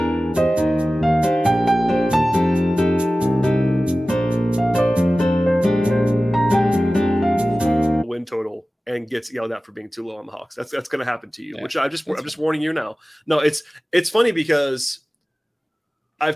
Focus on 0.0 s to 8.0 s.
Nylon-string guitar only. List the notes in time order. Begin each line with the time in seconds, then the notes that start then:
Already playing: E3 D4 G#4 A#4
0.36 G4 C5
0.57 D#3
1.23 D4 G4 C5
1.45 A#2
1.88 D4 G4 C5
2.33 F3 D#4 G4 A4
2.78 D#4 G4 A4
3.21 C3
3.43 D#4 G4 A4
4.08 A#3 D4 A4 C5
4.74 D4 A4 C5
4.97 F3
5.19 D4 A4 C5
5.63 G#3 D4 G4
5.86 A#2
6.50 G#3 D4 G4
6.73 F3
6.94 G#3 D4 G4
7.60 D#3 A#3 C4 G4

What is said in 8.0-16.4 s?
win total and gets yelled at for being too low on the Hawks. That's that's gonna happen to you. Yeah, which I just I'm just warning you now. No, it's it's funny because I've